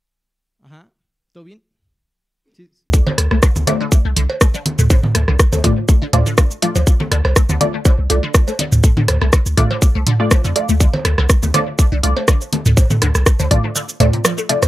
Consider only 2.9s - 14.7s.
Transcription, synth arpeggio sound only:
X:1
M:4/4
L:1/16
Q:"Swing 16ths" 1/4=122
K:Dm
V:1 name="Synth arpeggio sound" clef=bass
A, D, z A, D, z A, D, z A, D, z A, D, z A, | D, z A, D, z A, D, z A, D, z D, D, z F, F, | z A, D, z A, D, z A, D, z A, D, z A, D, z | A, D, z A, D, z A, D, z A, D, z A, D, z A, |
D, z A, D, z A, D, z A, D, z A, D, z A, D, | z A, D, z A, D, z A, D, z A, C, F, A, C, z |]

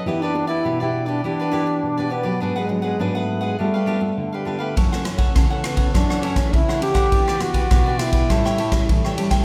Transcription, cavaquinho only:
X:1
M:4/4
L:1/16
Q:1/4=102
K:Edor
V:1 name="Cavaquinho"
[EGBd] [GBd] z [GBd] [EGBd] [GBd]2 [GBd] [EGBd] [GBd] [EGBd] z2 [GBd] [EGBd] [GBd] | [D^GBf] [GBf] z [GBf] [DGBf] [GBf]2 [GBf] [D=GB=f] [GBf] [DGBf] z2 [GBf] [DGBf] [GBf] | [EAcf] [Acf] z [Acf] [EAcf] [Acf]2 [Acf] [EAcf] [Acf] [EAcf] z2 [Acf] [EAcf] [Acf] | [EGBd] [GBd] z [GBd] [EGBd] [GBd]2 [GBd] [GAcg] [Acg] [GAcg] z2 [Acg] [GAcg] [Acg] |]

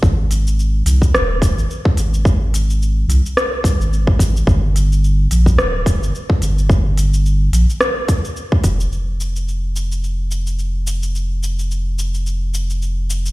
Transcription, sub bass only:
X:1
M:4/4
L:1/16
Q:"Swing 16ths" 1/4=108
K:Ablyd
V:1 name="Sub bass" clef=bass
A,,,6 C,,2 E,,,3 A,,, z2 A,,,2- | A,,,6 C,, z3 C,, A,,,4- A,,, | G,,,6 B,,,2 D,,,3 G,,, z2 G,,,2- | G,,,6 B,,, z6 z F,,,2 |
F,,,16- | F,,,16 |]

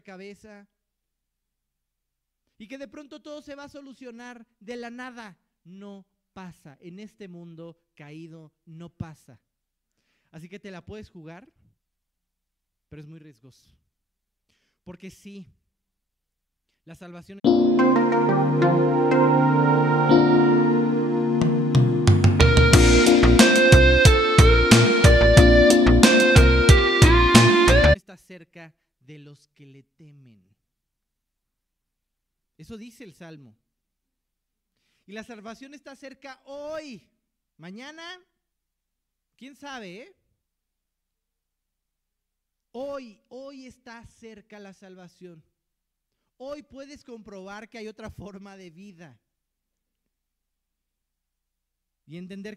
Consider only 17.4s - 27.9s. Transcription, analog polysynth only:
X:1
M:4/4
L:1/16
Q:1/4=91
K:Bb
V:1 name="Analog polysynth"
z2 [Cc] [B,B] [B,B] [G,G] z [F,F] z2 [Cc] z4 z | z16 | z16 | z16 |]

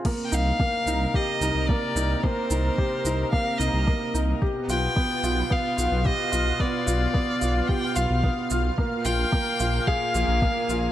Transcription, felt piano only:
X:1
M:4/4
L:1/8
Q:1/4=110
K:Gphr
V:1 name="Felt piano"
B, E B, E G E B, E | B, E G E B, E B, E | G F =B, F B, F G F | =B, F B, F G F B, F |
B, F B, F A F B, F |]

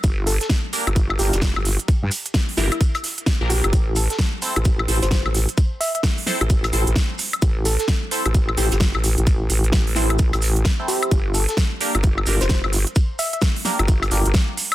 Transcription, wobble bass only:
X:1
M:4/4
L:1/16
Q:"Swing 16ths" 1/4=130
K:Aphr
V:1 name="Wobble bass" clef=bass
G,,,3 z4 G,,,3 G,,, F,,,2 G,,,2 z | z G,, z4 G,,, z6 B,,,2 G,,, | A,,,3 z4 A,,,3 A,,, G,,,2 A,,,2 z | z6 z A,,,3 A,,, A,,, z4 |
A,,,3 z4 A,,,3 A,,, G,,,2 A,,,2 A,,,- | A,,,2 A,,,2 A,,,4 B,,, A,,,3 z4 | G,,,3 z4 G,,,3 G,,, F,,,2 G,,,2 z | z6 z G,,,3 G,,, G,,, z4 |]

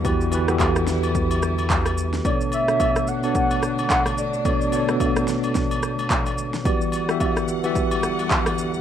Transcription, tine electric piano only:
X:1
M:4/4
L:1/16
Q:"Swing 16ths" 1/4=109
K:Bm
V:1 name="Tine electric piano"
[E,B,FGB]2 [E,B,FGB] [E,B,FGA]6 z6 z | [B,,B,DAc]2 z [B,,B,DAc]3 z [B,,B,DAc]6 z3 | [B,,B,DAc]2 [B,,B,DAc] [B,,B,DAd]6 z6 z | [E,B,FGd]2 z [E,B,FGe]3 z [E,B,FGe]6 z3 |]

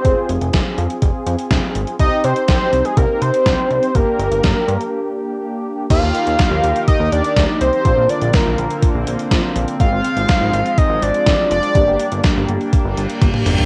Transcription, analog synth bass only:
X:1
M:4/4
L:1/16
Q:1/4=123
K:Eb
V:1 name="Analog synth bass" clef=bass
F,,, z F,,, F,,, F,,, z F,, z F,,, z F,, z F,,, z A,,, z | C,, z C, z C,, z C,, z C,, z C, z C,, z C,, z | G,,, z G,,, G,,, G,,, z G,, z8 z | E,, E,, z E,, z E,, E,, z2 E,, E,, z D,, z C,, z |
B,,, B,,, z B,,, z B,,, B,,, z2 B,,, B,,, z B,,, z B,,, z | A,,, A,,, z A,,, z A,,, A,,, z2 A,,, A,,, z G,,, z F,,, z | G,,, G,,, z G,,, z G,,, G,,, z2 G,,, G,,, z G,,, z G,,, z |]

